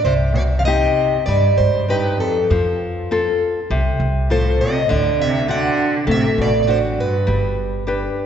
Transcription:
0.03 C2 G2 C3 C5
0.33 B2 D5
0.58 D3 F5
0.64 C3 C4 D#4 G4 D#5
1.26 G2 G3 D5
1.57 G2 G#2 C5
1.88 G2 C4 D#4 G4 B4
2.16 F2 A4
2.50 F2 F3
3.11 C4 F4 A4
3.70 C2 C3
4.00 C2
4.29 A2 C4 F4 A4 C5
4.59 C3 D#5
4.89 D2 A2 D3 D5
5.20 C3 E5
5.48 D3 C4 D4 F#4 F#5
6.07 A1 C3 A3
6.11 E5
6.37 A1 B2
6.42 D5
6.58 B2
6.63 A2 D5
6.67 C4 D4 F#4 C5
6.94 G2
7.00 B4
7.27 G1 G3
7.87 D4 G4 B4

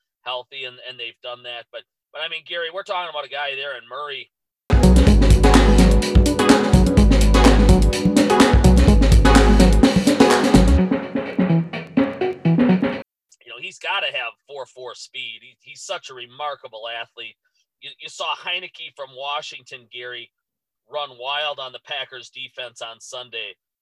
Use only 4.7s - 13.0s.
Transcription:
Already playing: G#3 D4 F#4 B4
4.73 kick
4.83 B1 F#3, closed hi-hat, low conga
4.96 C#4, snare, closed hi-hat, high conga
5.07 G#1 G#3, kick, closed hi-hat
5.21 snare
5.30 kick, closed hi-hat
5.43 B3 F#4 G#4, snare, closed hi-hat
5.55 snare, clap, closed hi-hat, open hi-hat
5.68 G#3
5.78 F#3, snare, closed hi-hat
5.91 closed hi-hat
6.02 closed hi-hat
6.15 kick, high conga
6.26 D4, closed hi-hat
6.39 B3 F#4 G#4, closed hi-hat
6.50 G#4, snare, clap, closed hi-hat
6.62 snare
6.73 G#1 F#3, kick, closed hi-hat, low conga
6.86 C#4, closed hi-hat, high conga
6.97 G#1 G#3, kick, closed hi-hat
7.11 snare
7.21 closed hi-hat
7.34 B3 F#4 G#4, snare, closed hi-hat
7.45 snare, clap, closed hi-hat
7.58 G#3, snare
7.69 F#3, kick, closed hi-hat
7.82 closed hi-hat
7.93 closed hi-hat
8.05 high conga
8.16 D4, snare, closed hi-hat
8.30 B3 F#4 G#4, closed hi-hat
8.40 G#4, snare, clap, closed hi-hat
8.53 kick
8.64 B1 F#3, closed hi-hat, low conga
8.76 C#4, snare, closed hi-hat, high conga
8.87 G#1 G#3, kick, closed hi-hat
9.01 snare
9.12 kick, closed hi-hat
9.25 B3 F#4 G#4, snare, closed hi-hat
9.36 snare, clap, closed hi-hat, open hi-hat
9.49 G#3
9.59 F#3, snare, closed hi-hat
9.73 closed hi-hat
9.83 snare, closed hi-hat, open hi-hat
9.96 high conga
10.07 D4, snare, closed hi-hat
10.20 B3 F#4 G#4, snare, closed hi-hat, open hi-hat
10.31 G#4, clap, closed hi-hat
10.43 snare, closed hi-hat
10.54 G#1 F#3, snare, closed hi-hat, low conga
10.67 D2 C#4, snare, closed hi-hat, high conga
10.78 F#3 C#4 E4 A4, closed hi-hat
10.91 snare
11.03 closed hi-hat
11.15 snare
11.26 closed hi-hat
11.38 F#3, snare
11.49 E3, closed hi-hat
11.73 closed hi-hat
11.97 C#4, snare, closed hi-hat
12.10 closed hi-hat
12.21 F#4, closed hi-hat
12.45 E3, closed hi-hat
12.58 B3, snare
12.69 F#3, closed hi-hat
12.82 snare
12.92 closed hi-hat

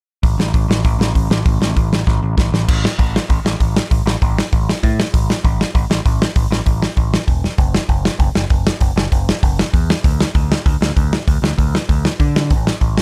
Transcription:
0.23 A1, kick, open hi-hat
0.38 A1, snare
0.54 A1, kick, open hi-hat
0.68 A1, snare
0.85 A1, kick, open hi-hat
0.99 A1, snare
1.15 A1, kick, open hi-hat
1.30 A1, snare
1.46 A1, kick, open hi-hat
1.61 A1, snare
1.76 A1, kick, open hi-hat
1.93 snare
2.07 A1, kick, snare
2.23 A1
2.37 A1, kick, snare
2.52 A1, snare
2.68 A1, kick, crash
2.85 snare
2.99 A1, kick, open hi-hat
3.16 snare
3.29 A1, kick, open hi-hat
3.45 A1, snare
3.60 A1, kick, open hi-hat
3.77 snare
3.91 A1, kick, open hi-hat
4.06 A1, snare
4.22 A1, kick, open hi-hat
4.38 snare
4.52 A1, kick, open hi-hat
4.69 snare
4.83 A2, kick, open hi-hat
5.00 snare
5.14 A1, kick, open hi-hat
5.30 snare
5.44 A1, kick, open hi-hat
5.61 snare
5.75 A1, kick, open hi-hat
5.90 A1, snare
6.06 A1, kick, open hi-hat
6.22 snare
6.36 A1, kick, open hi-hat
6.51 A1, snare
6.66 A1, kick, open hi-hat
6.82 snare
6.97 A1, kick, open hi-hat
7.14 snare
7.27 E1, kick, open hi-hat
7.44 snare
7.58 F#1, kick, open hi-hat
7.74 snare
7.89 F#1, kick, open hi-hat
8.05 snare
8.19 F#1, kick, open hi-hat
8.35 F#1, snare
8.50 F#1, kick, open hi-hat
8.67 snare
8.81 F#1, kick, open hi-hat
8.96 F#1, snare
9.12 F#1, kick, open hi-hat
9.29 snare
9.43 F#1, kick, open hi-hat
9.59 snare
9.73 E2, kick, open hi-hat
9.90 snare
10.04 D2, kick, open hi-hat
10.20 snare
10.35 D2, kick, open hi-hat
10.52 snare
10.66 D2, kick, open hi-hat
10.81 D2, snare
10.96 D2, kick, open hi-hat
11.13 snare
11.28 D2, kick, open hi-hat
11.42 D2, snare
11.58 D2, kick, open hi-hat
11.75 snare
11.89 D2, kick, open hi-hat
12.05 snare
12.20 D3, kick, open hi-hat
12.36 snare
12.50 A1, kick, open hi-hat
12.67 snare
12.81 A1, kick, open hi-hat
12.98 snare

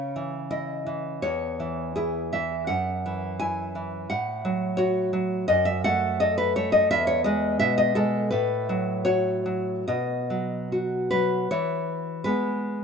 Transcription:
Already playing: C#3 C#5
0.16 E3
0.51 E4 D#5
0.87 E3
1.22 E2 C#5
1.60 E3
1.96 E4 G#4
2.33 E3 E5
2.67 F#2 F#5
3.06 E3
3.39 E4 G#5
3.75 E3
4.10 A2 F#5
4.45 F#3
4.77 F#4 C#5
5.13 F#3
5.48 F#2 D#5
5.65 E5
5.84 A3 F#5
6.20 A4 D#5
6.38 B4
6.56 A3 C#5
6.72 D#5
6.91 E2 E5
7.07 C#5
7.24 G#3 D#5
7.59 B2 E5
7.78 D#5
7.95 G#3 A4
8.31 A2 B4
8.69 F#3
9.05 F#4 C#5
9.46 F#3
9.88 B2 D#5
10.30 F#3
10.72 F#4
11.11 F#3 B4
11.51 E3 C#5
12.24 G#3 B3 B4

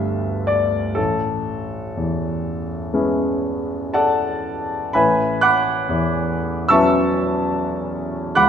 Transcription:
Already playing: G1 D2 G3 B3 D4 A4 E5
0.47 D5
0.95 A1 A4
1.97 E2
2.94 G#3 B3 C#4 E4
3.94 A4 D5 F#5 A5
4.93 A1 B4 E5 G#5 B5
5.41 F#5 B5 D6 F#6
5.89 E2
6.68 F#3 B3 C#4 E4 E5 A5 C#6 E6
8.35 C#2 F#5 B5 D6 F#6

